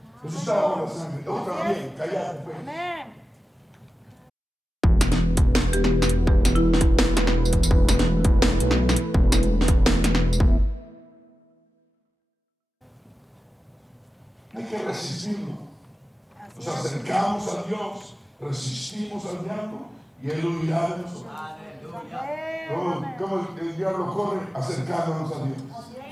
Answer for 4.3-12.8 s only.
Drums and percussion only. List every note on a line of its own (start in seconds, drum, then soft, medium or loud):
4.83 kick loud
5.01 snare medium
5.01 closed hi-hat medium
5.01 tambourine medium
5.12 snare soft
5.12 closed hi-hat soft
5.37 kick loud
5.37 closed hi-hat medium
5.55 snare loud
5.73 closed hi-hat medium
5.84 snare medium
6.02 snare medium
6.02 tambourine soft
6.09 closed hi-hat medium
6.27 kick loud
6.45 snare medium
6.45 closed hi-hat medium
6.45 tambourine medium
6.56 closed hi-hat soft
6.74 snare soft
6.81 kick loud
6.81 closed hi-hat medium
6.99 snare loud
7.17 snare medium
7.17 closed hi-hat medium
7.27 snare medium
7.45 tambourine soft
7.53 kick medium
7.53 closed hi-hat medium
7.63 tambourine medium
7.71 kick loud
7.89 snare medium
7.89 closed hi-hat medium
7.89 tambourine medium
7.99 snare soft
7.99 closed hi-hat soft
8.24 kick loud
8.24 closed hi-hat medium
8.42 snare loud
8.60 closed hi-hat medium
8.71 snare medium
8.89 snare medium
8.89 tambourine soft
8.96 closed hi-hat medium
9.14 kick loud
9.32 snare medium
9.32 closed hi-hat medium
9.32 tambourine medium
9.43 closed hi-hat soft
9.61 snare soft
9.68 kick loud
9.68 closed hi-hat medium
9.86 snare loud
10.04 snare medium
10.04 closed hi-hat medium
10.15 snare soft
10.33 tambourine soft
10.40 kick loud